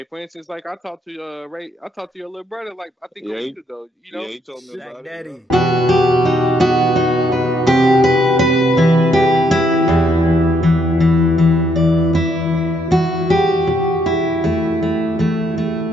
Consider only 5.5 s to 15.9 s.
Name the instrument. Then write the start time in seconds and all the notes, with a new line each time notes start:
steel-string acoustic guitar
5.52 B2 F#4
5.89 G4
6.25 D#4
6.60 B3 F#4
6.96 D#4
7.32 B4
7.67 C3 G4
8.04 B4
8.39 B4
8.77 E3 E4
9.13 G4
9.51 E4
9.88 E2 E3
10.63 E3
11.00 E3
11.38 E3
11.76 D5
12.13 E2 E4
12.91 E3 F#4
13.30 G4
13.67 B2
14.06 E4
14.44 E2 A3
14.83 A3
15.19 E3 A3
15.58 A3